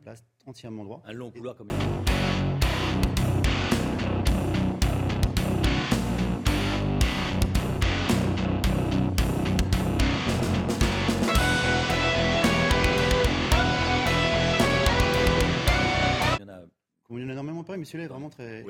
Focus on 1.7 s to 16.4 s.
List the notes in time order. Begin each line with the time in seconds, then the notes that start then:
Already playing: G1
1.80 B1 F#2
2.07 F#1 F#2 C#3 F#3, kick, open hi-hat
2.35 F#2 C#3
2.61 B0 B1 F#2 B2, kick, open hi-hat
2.90 B1 F#2
3.03 kick
3.17 B0 B1 F#2, kick, open hi-hat
3.44 F#1 B1 F#2 B2, kick
3.71 B0 B1 F#2, snare, open hi-hat
3.99 B0 B1 F#2
4.26 B0 B1 F#2, kick, open hi-hat
4.54 B1 F#2
4.82 B0 B1 F#2, kick, open hi-hat
5.09 B1 F#2
5.23 kick
5.37 B0 B1 F#2, kick, open hi-hat
5.63 B1 F#2 B2, kick
5.91 A#1 B1 F#2, snare, open hi-hat
6.19 B1 F#2
6.45 G1 G2 D3 G3, kick, open hi-hat
6.75 G2 D3
7.01 B0 B1 F#2 B2, kick, open hi-hat
7.28 B1 F#2
7.42 kick
7.55 B0 B1 F#2, kick, open hi-hat
7.82 F#1 B1 F#2 B2, kick
8.09 B0 B1 F#2, snare, open hi-hat
8.37 B0 B1 F#2
8.64 B0 B1 F#2, kick, open hi-hat
8.91 B1 F#2
9.18 B0 B1 F#2, kick, open hi-hat
9.45 B1 F#2
9.59 kick
9.73 B0 B1 F#2, kick, open hi-hat
9.99 B1 F#2 B2, kick
10.27 F1 B1 F#2, snare
10.42 snare
10.54 B1 F#2
10.69 snare
10.81 F#1 F#2 C#3 F#3, kick, snare
11.08 F#2 C#3, snare
11.22 snare
11.29 C#5 E5
11.35 E1 E2 B2 E3 B4 F#5, kick, crash
11.62 E1 E2 B2 E3
11.89 E1 E2 B2 E3 B4 E5, crash
12.16 E1 E2 B2 E3
12.43 E1 E2 B2 E3 G4 C#5, snare, crash
12.69 E1 E2 B2 E3 G4 B4, kick
12.84 kick
12.97 E1 E2 B2 E3, crash
13.11 kick
13.24 E1 E2 B2 E3, kick
13.52 E1 E2 B2 E3 B4 F#5, kick, crash
13.78 E1 E2 B2 E3
14.06 E1 E2 B2 E3 B4 E5, crash
14.33 E1 E2 B2 E3
14.59 E1 E2 B2 E3 G4 C#5, snare, crash
14.86 E1 E2 B2 E3 G4 B4, kick
15.00 kick
15.13 E1 E2 B2 E3, crash
15.27 kick
15.41 E2 B2 E3, kick
15.67 B0 B1 F#2 B2 D5 F#5, kick, crash
15.94 B0 B1 F#2 B2
16.21 B0 B1 F#2 B2 B4 E5, crash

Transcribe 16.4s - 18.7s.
il y en a comme il y en a énormément pas, mais celui-là est vraiment très